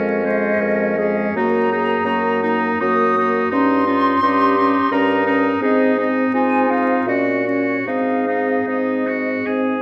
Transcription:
Already playing: F2 G#3 C#4 A#4 D#5
0.25 G#3 C#4 C5
0.60 F2 A#4
0.98 G#3 C#4 G#4
1.35 F#2 A#3 D#4 F#4 A#5
1.71 A#3 D#4 G#4
2.05 F#2 A#3 D#4 F#4
2.43 A#3 D#4
2.80 F#2 A#3 D#4 F#4 D#6
3.18 A#3 D#4
3.51 G2 C#4 D#4 C6
3.87 C#4 D#4 F4
4.22 G2 C#4 D#4 G4
4.58 C#4 D#4
4.91 G2 C#4 D#4 A#4 A#5
5.26 C#4 D#4
5.60 G#2 C4 D#4 G#4 D#5
5.97 C4 D#4
6.33 G#2 C4 D#4 F4 G#5
6.70 C4 D#4 F5
7.07 A#2 C#4 F#4 D#5
7.46 C#4 F#4 C#5
7.87 G#2 C4 D#4 G#4 F5
8.27 C4 D#4
8.67 G#2 C4 D#4 D#5
9.07 C4 F#4
9.46 G#2 C4 G#4

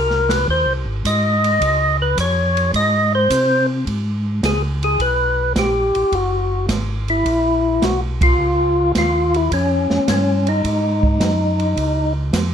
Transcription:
Already playing: C2 A#4
0.10 snare
0.29 B4, snare, ride
0.48 D#2 C5, kick
0.66 C2
0.85 G#1
1.04 G#2 D#5, kick, hi-hat pedal, ride
1.44 ride
1.61 C#2, kick, ride
2.02 B4
2.17 F2 C#5, kick, hi-hat pedal, ride
2.57 ride
2.73 G#2 D#5, kick, ride
3.15 C5
3.30 C3, kick, hi-hat pedal, ride
3.86 G#2, kick, ride
4.43 C#2 G#4, kick, snare, hi-hat pedal, ride
4.83 G#4, ride
4.99 B1 B4, kick, ride
5.55 A#1 G4, kick, snare, hi-hat pedal, ride
5.95 A#1, ride
6.12 F#1 F#4, kick, ride
6.68 G#1, kick, snare, hi-hat pedal, ride
7.08 E4, ride
7.25 A#1, kick, ride
7.82 B1 F#4, kick, snare, hi-hat pedal, ride
8.21 F4, kick, ride
8.38 C#2
8.95 D#2 F4, kick, snare, hi-hat pedal, ride
9.34 E4, ride
9.51 F2 C#4, kick, ride
9.90 F2, snare
10.08 G2 C#4, kick, snare, hi-hat pedal, ride
10.47 D#4, ride
10.64 G#2, kick, ride
11.03 kick
11.20 F#2, kick, snare, hi-hat pedal, ride
11.60 ride
11.76 C#2, kick, ride
12.33 F2, kick, snare, hi-hat pedal, ride

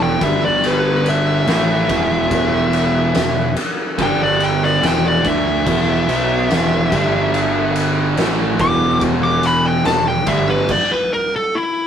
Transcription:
Already playing: E1 E2 B2 E3
0.03 G5
0.21 G1 G2 D3 G3 E5, kick, ride
0.45 D5
0.64 B4, ride
1.06 E5, ride
1.46 A1 A2 E3 A3, snare, ride
1.88 E1 E2 B2 E3, kick, ride
2.31 kick, ride
2.73 ride
3.15 E1 E2 B2, snare, ride
3.57 ride
3.98 G1 G2 D3 G3, kick, ride
4.02 G5
4.23 D5
4.40 G5, ride
4.63 D5, snare
4.82 E1 E2 B2 E3 G5, snare, ride
5.07 D5
5.24 D2 D3 A3 D4 E5, kick, ride
5.66 E1 E2 B2 E3, kick, crash
6.07 B1 B2 F#3 B3, ride
6.50 E1 E2 B2 E3, snare, ride
6.92 G1 G2 D3 G3, kick, ride
7.34 ride
7.76 ride
8.16 A1 A2 E3 A3, snare, ride
8.59 E1 E2 B2 E3 D6, kick, ride
9.01 kick, ride
9.24 D6
9.43 B5, ride
9.66 G5
9.85 E1 E2 B2 A5, snare, ride
10.08 G5
10.26 G1 G2 D3 G3 E5, kick, ride
10.50 B4
10.69 D5, kick, crash
10.92 B4
11.13 A#4
11.36 A4
11.55 E4

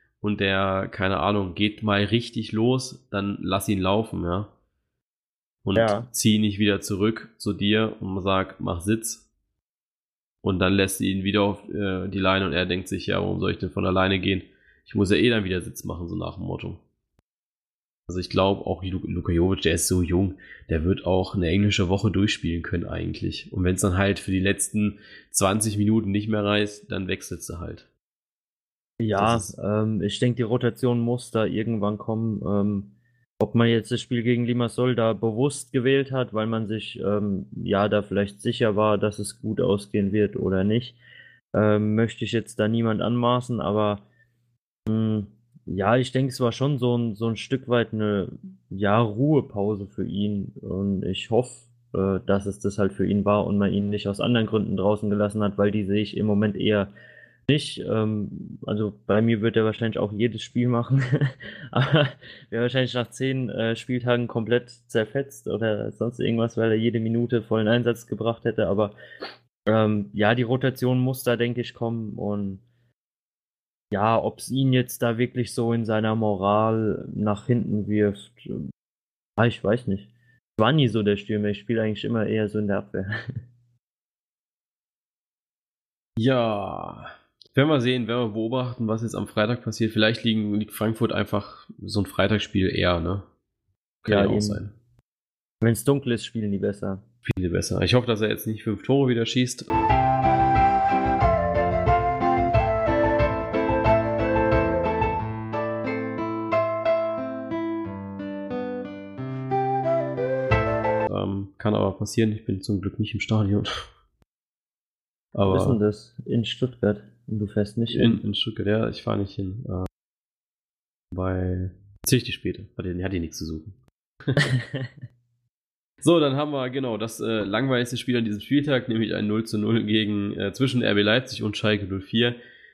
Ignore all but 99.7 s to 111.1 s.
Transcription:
Already playing: E2 A3 C4 E4 A5
99.73 E4 A4 A5, bombo low
99.89 C3 E4 G4 C5 E5 G5 G#5, bombo low
100.22 G3 C4 E4 C5 E5 G5, bombo low
100.39 E4 C5 G5, bombo low
100.54 G2 E4 G4 C5 E5 G5, bombo low
100.88 G3 C4 E4 C5 E5 G5
101.04 E4 C5 G5, bombo low
101.20 F2 A4 C5 E5 F5, bombo low
101.38 D5
101.54 A3 C4 F4 A4 C5 D5 F5, bombo low
101.70 C5 E5 F5, bombo low
101.86 C3 A4 C5 F5, bombo low
102.20 A3 C4 F4 A4 C5 F5 G5
102.36 C5 F5, bombo low
102.53 A2 E4 A4 C5 E5 A5, bombo low
102.60 G5
102.67 E5
102.86 A3 C4 E4 A4 D5 E5 A5, bombo low
103.03 E4 A4 A5, bombo low
103.19 E2 E4 A4 C5 E5 A5, bombo low
103.52 A3 C4 E4 A4 C5 E5 A5
103.69 E4 A4 A5, bombo low
103.84 A2 E4 A4 C5 E5 A5, bombo low
104.03 D5
104.18 A3 C4 E4 A4 C5 E5 A5, bombo low
104.35 E4 A4 A5, bombo low
104.51 E2 E4 A4 C5 E5 A5, bombo low
104.84 A3 C4 E4 A4 E5 A5
105.01 E4 A4 A5, bombo low
105.19 A2
105.53 E4 A4 D5
105.84 C4 A4 C5
106.18 E4
106.52 A2 C5 E5
106.85 E4 C5 E5
107.18 C4
107.51 E4
107.85 G2
108.19 D4
108.51 B3
108.85 D4
109.18 C3
109.51 G4 G5
109.83 E4 E5
110.00 D5
110.16 G4 C5
110.50 A2 E4 A4 C5 E5 A5, bombo low
110.66 D5
110.83 E4 A4 C5 E5 A5
111.00 E4 A4 A5

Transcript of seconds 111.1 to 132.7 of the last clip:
Ähm, kann aber passieren. Ich bin zum Glück nicht im Stadion. Aber Wo ist denn das? In Stuttgart. Und du fährst nicht in? In, Stuttgart, ja, ich fahre nicht hin. Äh, weil zähle ich die später. Hat die, hat die nichts zu suchen. so, dann haben wir genau das äh, langweiligste Spiel an diesem Spieltag, nämlich ein 0 zu 0 gegen äh, zwischen RB Leipzig und Schalke 04.